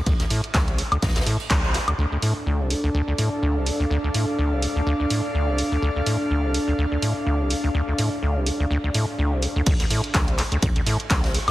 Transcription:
0.06 D2, kick, closed hi-hat, ride
0.20 D2, snare, closed hi-hat
0.30 A2, open hi-hat, ride
0.44 closed hi-hat
0.54 D2, kick, snare, clap, closed hi-hat, ride
0.68 C2, closed hi-hat, ride
0.78 D2, open hi-hat
0.92 D2, closed hi-hat, high woodblock
1.02 D2, kick, snare, closed hi-hat, ride
1.08 snare, ride
1.16 D2, snare, closed hi-hat, ride
1.21 snare, ride
1.26 A2, open hi-hat, ride
1.40 ride
1.50 D2, kick, snare, clap, closed hi-hat
1.64 C2, ride
1.74 D2, snare, open hi-hat, ride
1.88 D2, closed hi-hat, high woodblock
1.98 D2 D4
2.12 D2
2.22 A2 A4, open hi-hat
2.46 D2
2.53 D5
2.60 C2
2.70 D2, open hi-hat
2.84 D2
2.94 D2
3.05 D2 F5
3.18 A2, open hi-hat
3.42 D2
3.56 C2
3.66 D2, open hi-hat
3.80 D2
3.91 D2
4.04 D2
4.14 A2, open hi-hat
4.38 D2
4.52 C2
4.62 D2, open hi-hat
4.76 D2
4.86 D2
5.00 D2
5.10 A2, open hi-hat
5.34 D2
5.48 C2
5.58 D2, open hi-hat
5.72 D2
5.82 D2
5.96 D2
6.06 A2, open hi-hat
6.30 D2
6.44 C2
6.54 D2, open hi-hat
6.68 D2
6.78 D2
6.92 D2
7.02 A2, open hi-hat
7.27 D2
7.40 C2
7.50 D2, open hi-hat
7.64 D2
7.75 D2
7.88 D2
7.98 A2, open hi-hat
8.22 D2
8.36 C2
8.46 D2, open hi-hat
8.60 D2
8.71 D2
8.84 D2
8.94 A2, open hi-hat
9.19 D2
9.32 C2
9.43 D2, open hi-hat
9.56 D2
9.66 D2, kick, closed hi-hat, crash, ride
9.79 D2, snare, closed hi-hat
9.90 A2, open hi-hat, ride
10.04 closed hi-hat
10.14 D2, kick, snare, clap, closed hi-hat, ride
10.28 C2, closed hi-hat
10.38 D2, clap, open hi-hat, ride
10.52 D2, closed hi-hat
10.62 D2, kick, closed hi-hat, ride
10.76 D2, closed hi-hat
10.86 A2, snare, open hi-hat, ride
11.00 closed hi-hat
11.10 D2, kick, snare, clap, closed hi-hat, ride
11.24 C2, snare, closed hi-hat
11.34 D2, open hi-hat, ride
11.48 D2, snare

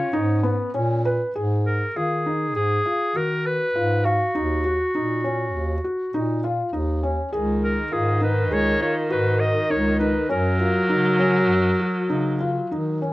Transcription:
Already playing: C#4 C#5
0.13 G#2 D#4
0.43 B3
0.74 A#2 C#4
1.05 B4
1.35 G#2 G#4
1.66 A#4
1.96 D#3 F4 G#4
2.26 D#4
2.55 G#2 G#4
2.85 F4
3.16 D#3 F#4 A#4
3.46 B4
3.76 G#2 F4
4.05 F#4 F5
4.35 D#2 D#4
4.65 F#4
4.95 A#2 D#4
5.24 C#4
5.55 D#2
5.84 F#4
6.14 A#2 D#4
6.44 F4
6.73 D#2 D#4
7.03 C#4
7.32 C#2 D#3 G#4
7.64 A#4
7.92 G#2 F4 G#4
8.21 D#4 B4
8.51 C#2 G#4 C#5
8.80 F4 C#5
9.10 G#2 F#4 B4
9.40 D#5
9.70 C#2 D#4 C#5
10.00 D#4 B4
10.29 F#2 F#3 C#4 A#4
10.59 F4
10.89 C#3 D#4
11.19 C#4
11.50 F#2
11.80 F#4
12.09 C#3 D#4
12.40 F4
12.71 D#3 D#4
13.02 C#4

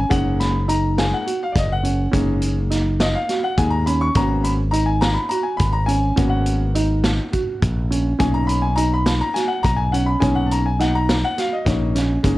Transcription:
Already playing: G#5
0.09 F#1 G#3 A#3 C#4 D#4 F#5, kick, closed hi-hat
0.40 B5, snare, closed hi-hat
0.68 D#4 A#5, closed hi-hat
0.97 G#3 A#3 D#4 G#5, snare, closed hi-hat
1.14 F#5
1.26 F#4, closed hi-hat
1.43 F5
1.52 F#1 D5, kick, snare, closed hi-hat
1.58 D#5
1.72 F#5
1.83 C#4, closed hi-hat
2.11 F#1 G#3 A#3 C#4 D#4, kick, closed hi-hat
2.42 closed hi-hat
2.70 D#4, snare, closed hi-hat
3.00 D#5, snare, closed hi-hat
3.14 F5
3.29 F#4, snare, closed hi-hat
3.44 F#5
3.58 D#2 G#3 A#3 D#4 G#5, kick, closed hi-hat
3.70 A#5
3.86 C#4 B5, closed hi-hat
4.01 C#6
4.15 G#1 A#3 B3 C#4 F#4 A#5, kick, closed hi-hat
4.44 B5, closed hi-hat
4.71 D#4 A#5, closed hi-hat
4.86 G#5
5.01 A#5, snare, closed hi-hat
5.14 B5
5.29 F#4 A#5, closed hi-hat
5.43 G#5
5.57 G#1 B5, kick, closed hi-hat
5.73 A#5
5.86 C#4 G#5, closed hi-hat
6.16 G#1 A#3 B3 C#4 F#4, kick, closed hi-hat
6.30 F#5
6.46 closed hi-hat
6.75 D#4, closed hi-hat
7.04 snare, closed hi-hat
7.32 F#4, kick, closed hi-hat
7.62 A#1, kick, closed hi-hat
7.90 C#4, closed hi-hat
8.19 B1 A#3 C#4 D#4 G#5, kick, closed hi-hat
8.34 A#5
8.47 B5, closed hi-hat
8.62 G#5
8.76 D#4 A#5, closed hi-hat
8.94 B5
9.06 snare, closed hi-hat
9.21 A#5
9.34 F#4 G#5, snare, closed hi-hat
9.48 F#5
9.63 B1 A#5, kick, closed hi-hat
9.76 G#5
9.92 C#4 F#5, closed hi-hat
10.06 B5
10.19 B1 A#3 C#4 D#4 G#5, kick, closed hi-hat
10.35 F#5
10.46 A5
10.51 A#5, closed hi-hat
10.66 G#5
10.79 D#4 F#5, snare, closed hi-hat
10.95 A#5
11.09 snare, closed hi-hat
11.24 F#5
11.37 F#4 F5, snare, closed hi-hat
11.53 D#5
11.65 A#1 A#3 C#4 D#4, kick, snare, closed hi-hat
11.95 C#4, snare, closed hi-hat
12.23 F#1 G#3 A#3 C#4 D#4, kick, closed hi-hat

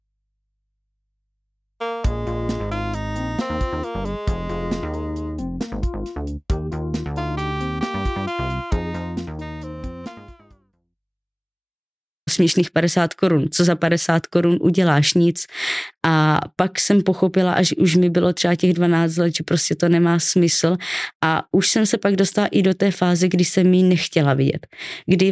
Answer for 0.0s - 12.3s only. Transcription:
1.81 A#3
2.04 A#1 G#3 G#4, kick, closed hi-hat
2.27 A#1 F4, closed hi-hat
2.49 snare, closed hi-hat
2.60 G#1
2.71 D#4 F4, closed hi-hat
2.94 D#4, closed hi-hat
3.15 A#1 C4, closed hi-hat
3.39 A#3 C4, snare, closed hi-hat
3.50 D#2
3.61 F4, kick, closed hi-hat
3.73 D#2
3.83 A#3, closed hi-hat
3.95 G1
4.05 G#3, closed hi-hat
4.27 F1 G#4, kick, closed hi-hat
4.49 F1 F4, closed hi-hat
4.71 snare, closed hi-hat
4.83 D#2
4.94 D#4, closed hi-hat
5.16 closed hi-hat
5.38 F1 C4, closed hi-hat
5.60 A#3, snare, closed hi-hat
5.72 G#1
5.82 F4, kick, closed hi-hat
5.94 G#1
6.06 snare, closed hi-hat
6.16 D2
6.27 closed hi-hat
6.50 D#2 G4, kick, closed hi-hat
6.71 D#2 F4, closed hi-hat
6.94 snare, closed hi-hat
7.06 D2
7.16 D#4 F4, closed hi-hat
7.37 G4, closed hi-hat
7.60 D#2 C4, closed hi-hat
7.81 A#3 G4, snare, closed hi-hat
7.94 G2
8.05 F4, kick, closed hi-hat
8.16 G2
8.27 F4, closed hi-hat
8.39 C2
8.50 closed hi-hat
8.72 F2 D#4 G#4, kick, closed hi-hat
8.94 F2 F4, snare, closed hi-hat
9.17 snare, closed hi-hat
9.27 D#2
9.39 D#4, closed hi-hat
9.61 C4, closed hi-hat
9.83 F2 C4, kick, closed hi-hat
10.06 A#3 F4, snare, closed hi-hat
10.17 G#2
10.28 F4, kick, closed hi-hat
10.40 G#2
10.50 G2, kick, closed hi-hat
10.73 F2, closed hi-hat

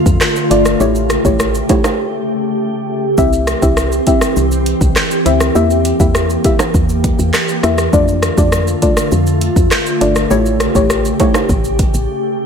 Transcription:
Already playing: D3 A3 F4
0.06 F2, kick, maracas, shaker
0.21 cross-stick, clap, maracas, shaker
0.36 maracas, shaker
0.50 G1 A3 D4 F4 D5, closed hi-hat, maracas, shaker
0.65 cross-stick, maracas, shaker
0.80 A1 C#3 A3 E4 G4 C#5, maracas, shaker
0.95 maracas, shaker
1.10 cross-stick, closed hi-hat, maracas, shaker
1.25 A1 A3 E4 G4 C#5, kick, maracas, shaker
1.39 cross-stick, maracas, shaker
1.55 maracas, shaker
1.69 A3 E4 G4 C#5, kick, closed hi-hat, high timbale, shaker, maracas
1.84 cross-stick, high timbale, maracas, shaker
3.18 C2 E3 C4 E4 G4 E5, kick, shaker, maracas
3.33 maracas, shaker
3.47 cross-stick, closed hi-hat, maracas, shaker
3.62 C2 C4 E4 G4 E5, kick, maracas, shaker
3.77 cross-stick, maracas, shaker
3.92 shaker, maracas
4.07 C4 E4 G4 E5, kick, closed hi-hat, shaker, maracas
4.21 cross-stick, shaker, maracas
4.36 C2, shaker, maracas
4.51 shaker, maracas
4.66 closed hi-hat, shaker
4.81 C2, kick, shaker, maracas
4.96 cross-stick, clap, shaker, maracas
5.11 maracas, shaker
5.25 D2 C4 E4 G4 E5, closed hi-hat, shaker, maracas
5.40 cross-stick, shaker, maracas
5.55 E2 E3 A#3 E4 G4 E5, shaker, maracas
5.70 maracas, shaker
5.85 closed hi-hat, shaker, maracas
6.00 E2 A#3 E4 G4 E5, kick, shaker, maracas
6.15 cross-stick, maracas, shaker
6.30 shaker, maracas
6.44 A#3 E4 G4 E5, kick, closed hi-hat, shaker, maracas
6.59 cross-stick, high timbale, shaker, maracas
6.74 E2, kick, shaker, maracas
6.89 shaker, maracas
7.04 kick, closed hi-hat, shaker
7.19 E2, maracas, shaker
7.34 cross-stick, clap, shaker, maracas
7.48 maracas, shaker
7.63 E2 A#3 E4 G4 E5, cross-stick, closed hi-hat, maracas, shaker
7.78 cross-stick, maracas, shaker
7.93 F2 D3 A3 D4 F4 D5, kick, shaker, maracas
8.08 maracas, shaker
8.22 cross-stick, closed hi-hat, maracas, shaker
8.37 F2 A3 D4 F4 D5, kick, maracas, shaker
8.52 cross-stick, maracas, shaker
8.67 shaker, maracas
8.82 A3 D4 F4 D5, kick, closed hi-hat, shaker, maracas
8.97 cross-stick, maracas, shaker
9.12 F2, shaker, maracas
9.26 shaker, maracas
9.41 closed hi-hat, shaker
9.56 F2, kick, maracas, shaker
9.71 cross-stick, clap, maracas, shaker
9.86 maracas, shaker
10.01 G1 A3 D4 F4 D5, closed hi-hat, maracas, shaker
10.16 cross-stick, maracas, shaker
10.30 A1 C#3 A3 E4 G4 C#5, shaker, maracas
10.46 maracas, shaker
10.60 cross-stick, closed hi-hat, maracas, shaker
10.75 A1 A3 E4 G4 C#5, kick, shaker, maracas
10.90 cross-stick, maracas, shaker
11.05 shaker, maracas
11.19 A3 E4 G4 C#5, kick, closed hi-hat, high timbale, shaker, maracas
11.34 cross-stick, high timbale, shaker, maracas
11.49 A1, kick, shaker, maracas
11.64 shaker, maracas
11.79 kick, closed hi-hat, shaker
11.94 A1, maracas, shaker

